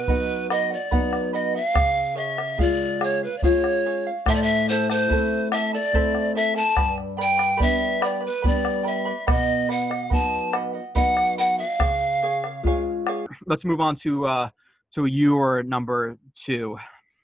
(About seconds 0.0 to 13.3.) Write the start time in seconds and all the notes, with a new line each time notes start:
Already playing: B4
0.07 F#3 B3 D#4 B4 D#5 F#5, bombo low
0.50 B4 D#5 F#5, bombo rim
0.70 D5 D#5 F#5
0.91 F#3 B3 D#4 B4 F#5, bombo low
1.13 bombo rim
1.33 B4 D#5 F#5
1.54 D#5 F5 F#5
1.74 C#3 G#4 C#5 F5, bombo rim, bombo low
2.15 G#4 C#5 E5 F5, bombo rim
2.38 C#5 F5, bombo rim
2.58 C#3 G#3 F4 G#4 D5 F5, bombo low
3.01 G#4 C#5 F5, bombo rim
3.23 B4 C#5 F5
3.38 D5
3.43 G#3 C#4 F4 G#4 C#5 F5, bombo low
3.64 bombo rim
3.86 G#4 C#5 F5
4.07 C#5 F5
4.26 A2 E4 A4 C5 E5, bombo rim, bombo low
4.30 A5
4.35 D5
4.42 E5
4.69 E4 A4 C5 E5 A5, bombo rim
4.90 E4 A4 C5 A5, bombo rim
5.08 A3 C4 E4 E5, bombo low
5.12 A4 A5
5.52 E4 A4 E5 A5, bombo rim
5.73 E4 A4 D5 A5
5.93 A3 C4 E4 A4 C5 E5 A5, bombo low
6.15 bombo rim
6.35 E4 A4 E5 A5
6.55 E4 A4 A5
6.76 G2 B4 D5 G5 B5, bombo rim, bombo low
6.98 bombo rim
7.17 B4 D5 G5 B5
7.21 G5
7.38 B4 D5 B5, bombo rim
7.57 G3 B3 G4 B4 D5 G5 B5, bombo low
7.61 D4 E5
8.01 B4 D5 G5 B5, bombo rim
8.21 B4 D5 B5
8.26 B4
8.42 G3 B3 D4 B4 D5 G5 B5, bombo rim, bombo low
8.47 D5
8.65 bombo rim
8.83 B4 D5 E5 G5 B5
9.05 B4 D5 B5
9.27 B2 B4 D#5 F#5, bombo rim, bombo low
9.31 D#5
9.69 B4 D#5 F#5, bombo rim
9.89 D#5 F#5, bombo rim
10.10 F#3 B3 D#4 B4 D#5 F#5 A5, bombo low
10.53 B4 D#5 F#5, bombo rim
10.73 D#5 F#5
10.95 F#3 B3 D#4 B4 D#5 F#5, bombo low
11.17 bombo rim
11.38 B4 D#5 F#5
11.58 D#5 F5 F#5
11.79 C#3 G#4 C#5 F5, bombo rim, bombo low
12.23 G#4 C#5 F5, bombo rim
12.44 C#5 F5, bombo rim
12.63 G#3 C#4 F4 G#4 C#5 F5, bombo low
13.07 G#4 C#5 F5, bombo rim